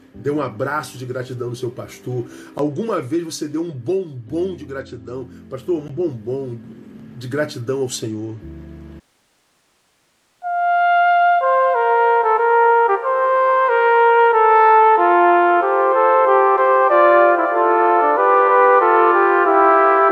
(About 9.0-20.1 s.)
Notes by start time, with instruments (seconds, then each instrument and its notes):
10.45 trumpet F5
11.41 trumpet C5
11.75 trumpet A#4
12.23 trumpet A4
12.39 trumpet A#4
12.88 trumpet G4
13.06 trumpet C5
13.69 trumpet A#4
14.34 trumpet A4
14.98 trumpet F4
15.62 trumpet G4, flugelhorn C5
15.95 trumpet A4
16.27 trumpet G4
16.58 flugelhorn G4, trumpet C5
16.90 flugelhorn F4, trumpet D5
17.38 flugelhorn E4
17.54 flugelhorn F4, trumpet A4
18.02 flugelhorn D4
18.18 flugelhorn G4, trumpet B4
18.49 trumpet B4
18.81 flugelhorn F4, trumpet A4
19.14 trumpet G4
19.46 flugelhorn E4, trumpet G4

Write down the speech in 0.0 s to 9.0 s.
deu um abraço de gratidão no seu pastor? Alguma vez você deu um bombom de gratidão? Pastor, um bombom de gratidão ao Senhor.